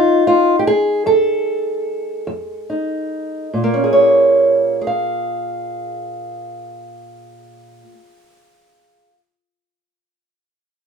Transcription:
Already playing: F2 G#3 D#4 F4
0.27 F4
0.59 G4
0.67 G#4
1.06 F2 A4
2.27 F2
2.70 D#4
3.54 A#2
3.64 A#3
3.74 C#4
3.84 G#4
3.93 C#5
4.81 G#4
4.87 F5

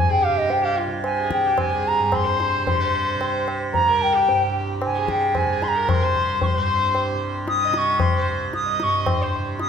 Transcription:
Already playing: C2 G2 C3 G#5
0.09 G#4 G5
0.22 G4 F5
0.28 C3
0.37 D#5
0.50 G5, tabla tin
0.63 G4 F5
0.77 F4
0.87 C3
1.04 G#5, tabla na
1.18 G#4
1.31 G5, tabla ke
1.42 C2 G4
1.58 G#5, tabla na, tabla ge
1.71 G#4
1.87 A#5
2.00 G2
2.12 C6, tabla na, tabla ge
2.25 C5
2.40 tabla te
2.58 C3
2.67 C6, tabla tin, tabla ge
2.80 C5
3.15 C3
3.21 tabla na
3.48 tabla na
3.71 C2 A#5, tabla tin, tabla ge
3.88 A#4
4.02 G5
4.14 G4
4.29 G2, tabla tin
4.82 G#5, tabla na
4.87 C3
4.95 G#4
5.08 G5, tabla ke
5.35 G#5, tabla na, tabla ge
5.44 C3
5.49 G#4
5.62 C6, tabla te
5.68 A#5
5.75 A#4
5.89 C6 C#6, tabla na, tabla ge
6.01 C2 C5
6.15 tabla ge
6.41 C6 C#6, tabla tin, tabla ge
6.56 G2 C5
6.95 tabla na
7.14 C3
7.48 D#6, tabla te
7.61 D#5
7.71 C3 D#6, tabla te
7.77 C#6
8.00 C6, tabla na, tabla ge
8.15 C5
8.27 C2
8.53 D#6, tabla te
8.67 D#5
8.80 G2 C#6, tabla te
9.02 C#6
9.06 C6, tabla na, tabla ge
9.22 C5
9.39 C3
9.59 D#6, tabla te

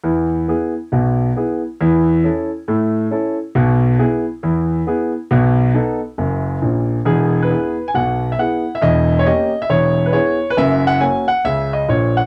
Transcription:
0.04 E2 E3
0.48 B3 E4 G#4
0.92 B1 B2
1.36 B3 E4 G#4
1.81 E2 E3
2.24 C#4 E4 A4
2.68 A2 A3
3.11 C#4 E4 A4
3.55 B1 B2
3.99 B3 E4 G#4
4.43 E2 E3
4.87 B3 E4 G#4
5.31 B1 B2
5.74 B3 D#4 A4
6.18 F#1 F#2
6.62 A#1 A#2
7.05 E1 E2 G#4
7.42 B4
7.51 B3 E4 G#4
7.88 G#5
7.94 B1 B2 F#5
8.32 E5
8.39 B3 E4 G#4 F#5
8.75 E5
8.82 E1 E2 D#5
9.19 C#5
9.25 A#3 C#4 G4 D#5
9.62 E5
9.69 E1 E2 C#5
10.06 B4
10.12 B3 E4 G#4 C#5
10.50 B4
10.57 F#1 F#2 E5
10.87 F#5
11.00 A#3 C#4 F#4 G#5
11.28 F#5
11.44 C#2 C#3 E5
11.73 D#5
11.88 A#1 A#2 C#5
12.17 F#5

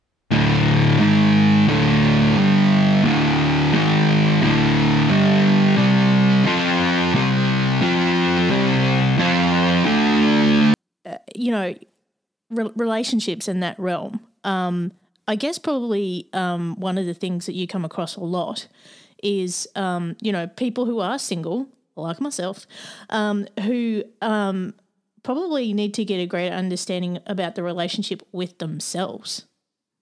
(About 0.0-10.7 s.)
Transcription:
0.31 D2 A2 D3
0.99 G#2 D#3 G#3
1.67 D2 A2 D3
2.36 G2 D3 G3
3.04 D2 A2 D3
3.73 G#2 D#3 G#3
4.41 D2 A2 D3
5.09 G2 D3 G3
5.77 C3 G3 C4
6.46 F3 C4 F4
7.14 C3 G3 C4
7.82 F3 C4 F4
8.50 C3 G3 C4
9.18 F3 C4 F4
9.85 D3 A3 D4

